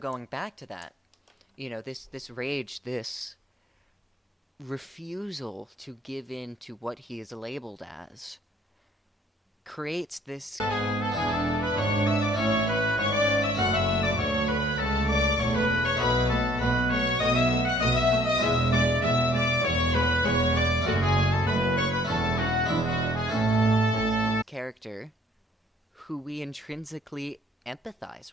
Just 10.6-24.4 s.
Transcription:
Already playing: double bass section G#1, harpsichord G#2 B3 D4 F#4, cello section G#2, viola section B3, violin section A4 A5, oboe A4
10.70 violin section G#4 G#5, oboe G#4
11.01 oboe A4, violin section A4 A5
11.11 harpsichord B3 D4 E4
11.16 double bass section E1, cello section E2, harpsichord E2, viola section D4, violin section G#4 G#5, oboe G#4
11.31 violin section A4 A5, oboe A4
11.61 violin section B4 B5, oboe B4
11.76 double bass section G#1, cello section G#2, harpsichord G#2, oboe C#5, violin section C#5 C#6
12.06 oboe E5, violin section E5 E6
12.22 oboe D5, violin section D5 D6
12.34 double bass section A1, cello section A2, harpsichord A3 C#4 E4, viola section C#4, oboe C#5, violin section C#6
12.38 harpsichord A2, violin section C#5
12.67 violin section B4 B5, oboe B4
12.97 double bass section G#1, harpsichord G#2, cello section G#2, viola section C#4, violin section C#5 C#6, oboe C#5
13.12 violin section D5 D6, oboe D5
13.43 violin section E5 E6, oboe E5
13.54 cello section F#2, harpsichord A3 C#4 F#4, viola section A3, violin section F#5 F#6
13.59 double bass section F#1, harpsichord F#2, oboe F#5
13.73 oboe E5, violin section E5 E6
14.03 oboe D5, violin section D5 D6
14.18 double bass section D2, harpsichord D2, cello section D2, viola section A3, oboe C#5, violin section C#5 C#6
14.48 oboe B4, violin section B4 B5
14.78 double bass section C#2, cello section C#2, harpsichord C#2, viola section A3, oboe A4, violin section A4 A5
15.09 oboe D5, violin section D5 D6
15.39 double bass section E1, harpsichord E2, cello section E2, viola section A3, oboe C#5, violin section C#5 C#6
15.55 oboe B4, violin section B4 B5
15.85 violin section C#5 C#6, oboe C#5
15.96 double bass section B1, harpsichord A3 D#4 F#4, viola section A3, oboe B4, violin section B4 B5
16.01 harpsichord B2, cello section B2
16.29 viola section A3, oboe A4, violin section A4 A5
16.60 double bass section B1, cello section B2, harpsichord B2, viola section A3, violin section B4 B5, oboe B4
16.90 viola section A3, oboe C#5, violin section C#5 C#6
17.20 double bass section B1, harpsichord B2, cello section B2, viola section A3, oboe D#5, violin section D#5 D#6
17.35 oboe E5, violin section E5 E6
17.52 viola section A3
17.65 oboe F#5, violin section F#5 F#6
17.80 double bass section B1, harpsichord B2, cello section B2, viola section A3, oboe D#5, violin section D#5 D#6
17.95 oboe E5, violin section E5 E6
18.11 viola section A3
18.26 violin section D#5 D#6, oboe D#5
18.38 harpsichord G#3 D4 E4, violin section E5, oboe E5
18.42 double bass section E1, harpsichord E2, cello section E2, viola section G#3, violin section E6
18.72 viola section G#3, violin section D5 D6, oboe D5
19.02 double bass section E1, harpsichord E2, cello section E2, viola section G#3, violin section E5 E6, oboe E5
19.33 viola section G#3, violin section D5 D6, oboe D5
19.63 double bass section E1, harpsichord E2, cello section E2, viola section G#3, violin section C#5 C#6, oboe C#5
19.94 viola section G#3, violin section B4 B5, oboe B4
20.24 double bass section E1, harpsichord E2, cello section E2, viola section G#3, oboe C#5, violin section C#5 C#6
20.54 viola section G#3, violin section D5 D6, oboe D5
20.81 harpsichord A3 C#4
20.85 double bass section F#1, harpsichord F#2, cello section F#2, viola section A3, oboe F#4, violin section F#4 F#5
21.00 violin section G#4 G#5, oboe G#4
21.16 viola section A3
21.31 violin section A4 A5, oboe A4
21.46 double bass section F#1, harpsichord F#2, cello section F#2, viola section A3, violin section B4 B5, oboe B4
21.76 viola section A3, violin section C#5 C#6, oboe C#5
21.92 oboe B4, violin section B4 B5
22.04 harpsichord A3 C#4 E4, viola section C#4, oboe A4, violin section A5
22.08 double bass section E1, harpsichord E2, cello section E2, violin section A4
22.38 viola section C#4, oboe F#4, violin section F#4 F#5
22.65 harpsichord G#3 D4 E4, oboe E4, violin section E5
22.70 double bass section E1, harpsichord E2, cello section E2, viola section D4, violin section E4
22.85 oboe F#4, violin section F#4 F#5
23.00 viola section D4
23.16 oboe G#4, violin section G#4 G#5
23.28 double bass section A1, cello section A2, harpsichord A2 A3 C#4 E4, viola section C#4, oboe A4, violin section A4 A5
23.64 viola section C#4
23.94 double bass section A1, harpsichord A2, cello section A2, viola section C#4
24.25 viola section C#4

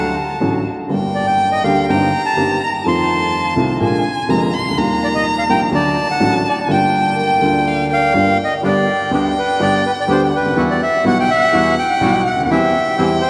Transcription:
Already playing: upright piano D2 D3 F#3 A3 F#4, bandoneon F#5, violin A5
0.40 upright piano A1 A2 D3 F#3 A3 F#4
0.88 upright piano G1 G2 D3 G3 A#3
0.92 upright piano G4, violin G5
1.15 bandoneon D5
1.27 bandoneon G5
1.52 bandoneon D#5
1.64 upright piano D2 D3 G3 A#3 G4, bandoneon F5
1.89 upright piano G1 G2 D#3 A#3 C4 G4, bandoneon G5, violin A#5
2.25 bandoneon A5
2.36 upright piano G1 G2 D#3 A#3 C4 G4
2.63 bandoneon A#5
2.84 upright piano F2 D#3 F3 A3 C4 F4, violin A5, bandoneon C6
3.56 upright piano C2 C3 D#3 A3 C4 F4
3.80 upright piano A#1 A#2 D3 G#3 A#3 F4, violin G#5
4.29 upright piano F1 F2 D3 G#3 A#3 F4, violin A#5
4.54 violin C6
4.58 upright piano C2
4.65 upright piano C#2
4.71 upright piano D2
4.76 upright piano D#2 D#3 G3 A#3 F4, violin A#5
5.04 bandoneon D5
5.15 bandoneon D#5
5.38 bandoneon F5
5.49 upright piano A#1 A#2 D#3 G3 A#3 F4, bandoneon G5
5.71 upright piano D2 D3 F#3 A3 F#4, bandoneon D5
5.75 violin A5
6.11 bandoneon F#5
6.20 upright piano A1 A2 D3 F#3 A3 F#4, bandoneon F#5
6.49 bandoneon D5
6.67 upright piano G1 G2 D3 G3 A#3
6.71 upright piano F4, violin G5, bandoneon G5
7.15 vibraphone A#4
7.39 upright piano D2 D3 G3 A#3 F4
7.52 vibraphone D5
7.66 vibraphone D5, violin F5
7.89 vibraphone A#4, violin D5, bandoneon F5
8.13 upright piano G1 G2 D3 G3 A#3 F4, vibraphone D5
8.18 violin G5
8.44 bandoneon D#5
8.63 upright piano G1 G2 D3 G3 B3 G4, bandoneon B3 D4 G4, violin G5
8.68 bandoneon D5
9.11 upright piano D2 D3 G3 B3 G4, bandoneon B3 D4 G4
9.39 bandoneon B4
9.59 upright piano G1 G2 D3 G3 B3 G4, bandoneon B3 D4 G4 D5
9.86 bandoneon B4
10.00 bandoneon D5
10.07 upright piano D2 D3 G3 B3 G4, bandoneon B3 D4 G4
10.12 bandoneon C5
10.36 upright piano C#2, bandoneon B4
10.46 upright piano D2
10.51 upright piano D#2
10.56 upright piano E2 E3 G3 B3 F#4, bandoneon G3 E4 F#4, violin F#5
10.70 bandoneon D5
10.83 bandoneon E5
11.04 upright piano B1 B2 E3 G3 B3 F#4, bandoneon G3 E4 F#4 F#5
11.20 bandoneon G5
11.31 bandoneon E5
11.52 upright piano E2 E3 G3 B3 F#4, bandoneon G3 E4 F#4
11.79 bandoneon G5
12.01 upright piano B1 B2 E3 G3 B3 F#4, bandoneon G3 E4 F#4
12.26 bandoneon F#5
12.34 upright piano C#2
12.39 upright piano D2
12.44 upright piano D#2, bandoneon F#5
12.50 upright piano E2 E3 G3 C4 G4, bandoneon E3 C4 E4 G4 E5, violin G5
12.97 upright piano E2 E3 G3 C4 G4, bandoneon E3 C4 E4 G4
13.21 bandoneon C5

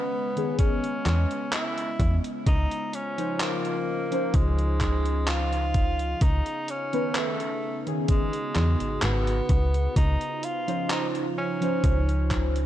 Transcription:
Already playing: ambient pad C#3 G#3 B3 C#4 D#5, tenor saxophone B3
0.36 synth keys D#3 B3 C#4 G#4, closed hi-hat
0.59 tenor saxophone C#4, kick, closed hi-hat
0.84 closed hi-hat
1.06 fm bass E2, clap, closed hi-hat
1.31 closed hi-hat
1.53 tenor saxophone E4, clap, closed hi-hat
1.78 closed hi-hat
1.99 fm bass E2, kick, closed hi-hat
2.24 closed hi-hat
2.46 fm bass C#2, ambient pad C#3 F4 C5, tenor saxophone D#4, kick, closed hi-hat
2.71 closed hi-hat
2.93 tenor saxophone C#4, closed hi-hat
3.17 synth keys F3 C#4 D#4 C5, closed hi-hat
3.40 tenor saxophone A#3, clap, closed hi-hat
3.65 closed hi-hat
4.11 synth keys F3 C#4 D#4 C5, closed hi-hat
4.34 fm bass C#2, tenor saxophone G#3, kick, closed hi-hat
4.58 closed hi-hat
4.81 kick, clap, closed hi-hat
5.06 closed hi-hat
5.27 tenor saxophone F4, clap, closed hi-hat
5.53 closed hi-hat
5.74 kick, closed hi-hat
5.99 closed hi-hat
6.21 fm bass C#2, ambient pad C#3 B3 C#4 D#4 G#4, tenor saxophone D#4, kick, closed hi-hat
6.46 closed hi-hat
6.68 tenor saxophone C#4, closed hi-hat
6.93 synth keys D#3 B3 C#4 B4, closed hi-hat
7.15 tenor saxophone A3, clap, closed hi-hat
7.40 closed hi-hat
7.86 synth keys D#3 B3 C#4 G#4, closed hi-hat
8.08 tenor saxophone G#3, ambient pad F#4, kick, closed hi-hat
8.33 closed hi-hat
8.55 fm bass E2, clap, closed hi-hat
8.80 fm bass G#1, closed hi-hat
9.02 fm bass G#1, tenor saxophone B3, clap, closed hi-hat
9.27 closed hi-hat
9.49 fm bass C#2, kick, closed hi-hat
9.74 closed hi-hat
9.96 fm bass C#2, ambient pad D#4 F4 C5, tenor saxophone D#4, kick, closed hi-hat
10.21 closed hi-hat
10.43 tenor saxophone F4, closed hi-hat
10.67 synth keys F3 C#4 D#4 C5, closed hi-hat
10.90 tenor saxophone D#4, clap, closed hi-hat
11.15 closed hi-hat
11.38 tenor saxophone C#4
11.60 synth keys F3 C#4 D#4 C5, closed hi-hat
11.84 fm bass C#2, kick, closed hi-hat
12.09 closed hi-hat
12.31 kick, clap, closed hi-hat
12.56 closed hi-hat

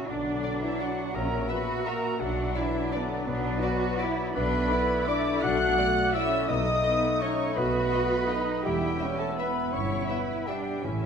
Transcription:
Already playing: harp A#2 A#3 E4 F#4 C#5 E5 F#5 E6
0.02 harp C#4
0.09 double bass section B1, harp B2, french horn section D3, bassoon F#3, clarinet D4, cello section D4, viola section D4, violin section D5, flute D5, oboe D5
0.18 harp F#3
0.27 harp B3
0.35 harp F#4
0.44 violin section D5, harp D5
0.54 harp B4
0.62 french horn section E3, clarinet E4, viola section E4, violin section E5, flute E5, harp F#5
0.72 harp D6
0.79 french horn section F#3, clarinet F#4, viola section F#4, violin section D5 F#5, flute F#5, harp F#5
0.90 harp D5
0.99 harp F#4
1.07 harp B3
1.15 double bass section A#1, harp A#2, french horn section A#3, cello section C#4, clarinet A#4, viola section A#4, oboe E5, violin section A#5, flute A#5
1.23 harp A#3
1.32 harp C#4
1.41 harp F#4
1.49 french horn section B3, cello section F#4, clarinet B4, viola section B4, violin section E5 B5, harp E5, flute B5
1.59 harp C#5
1.68 harp F#5
1.77 harp E6
1.86 french horn section A#3, clarinet A#4, viola section A#4, violin section E5 A#5, harp F#5, flute A#5
1.95 harp E5
2.04 harp F#4
2.13 harp C#4
2.20 double bass section B1, harp B2, bassoon F#3, french horn section F#3, cello section D4, clarinet F#4, viola section F#4, flute F#5, violin section F#5
2.29 harp F#3
2.38 harp B3
2.47 harp F#4
2.56 french horn section E3, clarinet E4, viola section E4, harp D5, violin section D5 E5, flute E5
2.65 harp B4
2.74 harp F#5
2.84 harp D6
2.92 french horn section D3, cello section B3, clarinet D4, viola section D4, violin section D5, flute D5, oboe D5, harp F#5
3.02 harp D5
3.11 harp F#4
3.19 harp B3
3.27 double bass section B1, harp B2, french horn section B2, clarinet B3, viola section B3, cello section D4, violin section B4, flute B4
3.36 harp F#3
3.44 harp B3
3.53 harp F#4
3.62 cello section F#4, harp D5, violin section D5
3.71 harp B4
3.81 harp F#5
3.90 harp D6
3.99 cello section E4, violin section D5, harp F#5
4.08 harp D5
4.17 harp F#4
4.27 harp B3
4.34 double bass section B1, harp B2, bassoon A3, french horn section B3, cello section D4, clarinet B4, viola section B4, oboe D5, flute B5, violin section B5
4.44 harp F#3
4.53 harp A3
4.62 harp F#4
4.71 cello section E4, harp D5, violin section D5
4.81 harp A4
4.90 harp F#5
4.99 harp D6
5.08 french horn section D4, viola section D5, clarinet D5, violin section D5 D6, harp F#5, flute D6
5.17 harp D5
5.26 harp F#4
5.34 harp A3
5.42 double bass section B1, harp B2, cello section D4, french horn section F#4, viola section F#5, clarinet F#5, flute F#6, violin section F#6
5.51 harp F#3
5.60 harp A3
5.78 cello section A3, harp D5, violin section D5
5.87 harp A4
6.05 harp D6
6.14 cello section C#4, french horn section E4, violin section D5 E6, clarinet E5, viola section E5, flute E6
6.24 harp D5
6.32 harp F#4
6.41 harp A3
6.48 double bass section B1, harp B2, bassoon A3, cello section B3, french horn section D#4, clarinet D#5, viola section D#5, oboe D#5, flute D#6, violin section D#6
6.57 harp F#3
6.66 harp A3
6.75 harp F#4
6.84 cello section B3, violin section D#5, harp D#5
6.94 harp A4
7.04 harp F#5
7.13 harp D#6
7.21 french horn section C#4, cello section D#4, clarinet C#5, viola section C#5, violin section D#5 C#6, harp F#5, flute C#6
7.31 harp D#5
7.48 harp A3
7.56 double bass section B1, harp B2, french horn section B3, cello section F#4, viola section B4, clarinet B4, flute B5, violin section B5
7.65 harp F#3
7.75 harp A3
7.84 harp F#4
7.93 violin section D#5
8.02 harp A4
8.12 harp F#5
8.21 harp D#6
8.29 cello section D#4, violin section D#5, harp F#5
8.39 harp D#5
8.48 harp F#4
8.56 harp A3
8.64 double bass section E1, harp E2, french horn section G3, bassoon B3, cello section E4, viola section G4, clarinet G4, oboe E5, violin section G5, flute G5
8.74 harp B2
8.83 harp B3
8.91 harp E4
8.99 cello section C#4, violin section E5, harp E5
9.10 harp B4
9.18 french horn section A3, clarinet A4, viola section A4, harp E5, violin section A5, flute A5
9.29 clarinet C#5, harp E6
9.37 cello section B3, french horn section B3, clarinet B4, viola section B4, harp E5, violin section E5 B5, flute B5
9.48 harp E4
9.57 harp B3
9.65 harp B2
9.72 double bass section G1, harp G2, french horn section C#4, cello section E4, clarinet C#5, viola section C#5, violin section C#6, flute C#6
9.83 harp G3
9.91 harp B3
10.00 harp E4
10.08 french horn section B3, viola section B4, clarinet B4, violin section E5 B5, harp E5, flute B5
10.19 harp B4
10.28 harp E5
10.38 harp E6
10.47 french horn section G3, cello section D4, viola section G4, clarinet G4, violin section E5 G5, harp E5, flute G5
10.57 harp E4
10.66 harp B3
10.75 harp G3
10.84 double bass section A1, timpani A2, harp A2, french horn section E3, cello section C#4, bassoon C#4, clarinet E4, viola section E4, violin section E5, flute E5, oboe E5
10.91 timpani A2, harp E3
10.99 timpani A2, harp C#4

